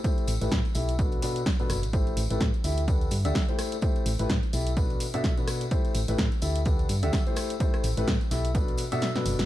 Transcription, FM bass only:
X:1
M:4/4
L:1/16
Q:"Swing 16ths" 1/4=127
K:Ador
V:1 name="FM bass" clef=bass
z2 A,,, A,,, A,, z B,,,4 z4 F,,, A,,,- | A,,,2 A,,, A,,, A,, z D,,4 G,, D,, z4 | z2 A,,, A,,, A,, z B,,,4 z6 | z2 A,,, A,,, A,, z D,,4 G,, D,, z4 |
z2 A,,, A,,, A,, z B,,,4 z4 F,,, F,,, |]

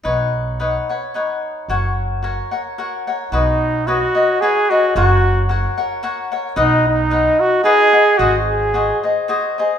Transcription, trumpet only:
X:1
M:3/4
L:1/8
Q:"Swing" 1/4=110
K:B
V:1 name="Trumpet"
z6 | z6 | D2 F2 G F | F2 z4 |
D D2 F G2 | F G2 z3 |]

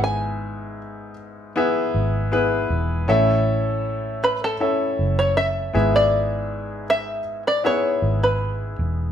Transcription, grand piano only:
X:1
M:4/4
L:1/8
Q:1/4=79
K:A
V:1 name="Grand piano"
[B,EGe]3 z [B,EGe]2 [B,EGB]2 | [CEAe]4 [CEAe]3 [B,EGe]- | [B,EGe]3 z [B,EGe]4 |]
V:2 name="Grand piano" clef=bass
G,,2 z6 | A,,3 z4 G,,- | G,,2 z6 |]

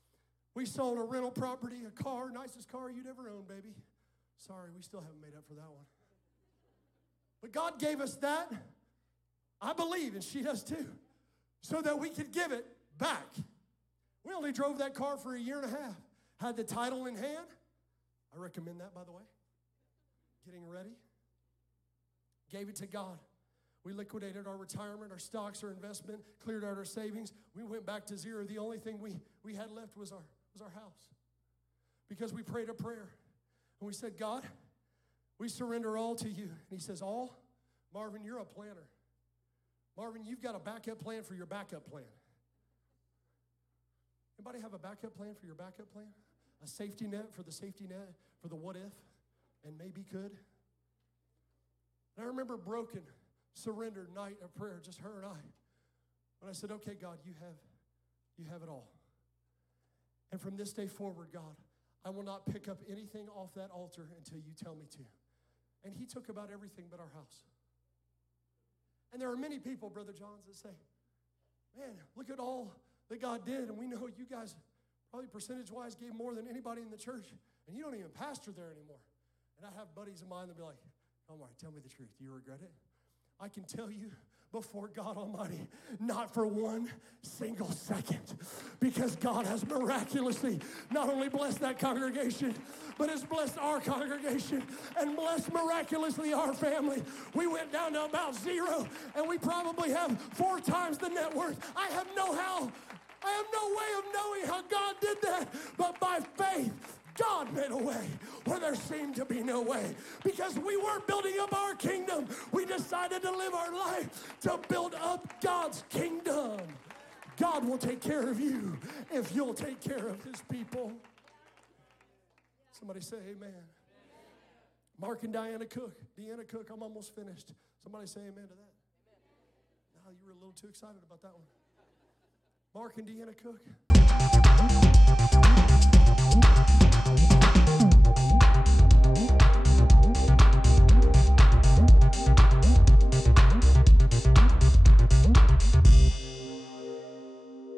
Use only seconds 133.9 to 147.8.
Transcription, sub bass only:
X:1
M:4/4
L:1/16
Q:"Swing 16ths" 1/4=121
K:Cm
V:1 name="Sub bass" clef=bass
C,, z2 B,,, z2 C,, F,, z3 C,, z2 C,,2 | C,, z2 B,,, z2 C,, F,, z2 B,,, G,,,2 B,,, z2 | C,, z2 B,,, z2 C,, F,, z3 C,, z2 C,,2 | C,, z2 B,,, z2 C,, F,, z2 B,,, C,, z C,, G,,, E,, |
C,, z2 B,,, z2 C,, F,, z3 C,, z2 C,,2 | C,, z2 B,,, z2 C,, F,, z2 B,,, C,, z C,, G,,, E,, | C,,2 z12 z2 |]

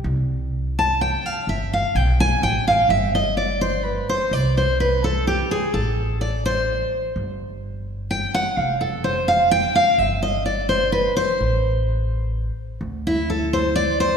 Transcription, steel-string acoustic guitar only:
X:1
M:3/4
L:1/8
Q:1/4=127
K:Am
V:1 name="Steel-string acoustic guitar"
z3 a g f | e f g _a g f | e _e d c B c | d c B A G _A |
A2 d c3 | z4 g ^f | f A c f g f | e _e d c B c- |
c4 z2 | z E A c d c |]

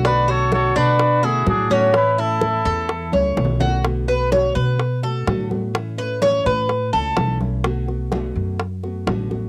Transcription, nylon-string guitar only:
X:1
M:4/4
L:1/8
Q:1/4=126
K:Bdor
V:1 name="Nylon-string guitar"
[B,,D,A,B,F]4 z [D,A,B,F] [D,A,B,F] [D,A,B,F] | [E,A,CE]4 z [A,CE] [E,A,CE] [A,CE] | [B,,D,A,B,F] [A,B,F] [B,,D,A,B,F]2 z [A,B,F] [B,,D,A,B,F] [A,B,F] | [E,A,CE] [A,CE] [E,A,CE]2 z [A,CE] [E,A,CE] [A,CE] |
[B,,D,A,B,F] [A,B,F] [B,,D,A,B,F]2 z [A,B,F] [B,,D,A,B,F] [A,B,F] |]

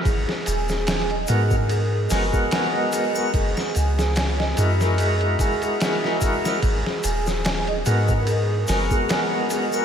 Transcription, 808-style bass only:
X:1
M:4/4
L:1/8
Q:"Swing 16ths" 1/4=73
K:G#m
V:1 name="808-style bass" clef=bass
G,,, D,,,2 G,,2 F,,, z2 | F,,, C,,2 F,,2 z3 | G,,, D,,,2 G,,2 F,,, z2 |]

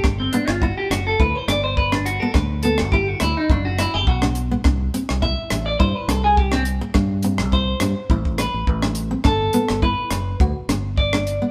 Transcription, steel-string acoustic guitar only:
X:1
M:4/4
L:1/16
Q:"Swing 16ths" 1/4=104
K:G
V:1 name="Steel-string acoustic guitar"
D2 B,2 E2 D2 E2 D2 z D2 B, | D2 B,2 E2 D2 z2 D2 z D2 B, | D2 C2 E2 D2 E2 D2 z D2 z | D2 C2 E2 D2 E2 D2 z D2 C |
D2 B,2 E2 D2 F2 D2 z D2 B, |]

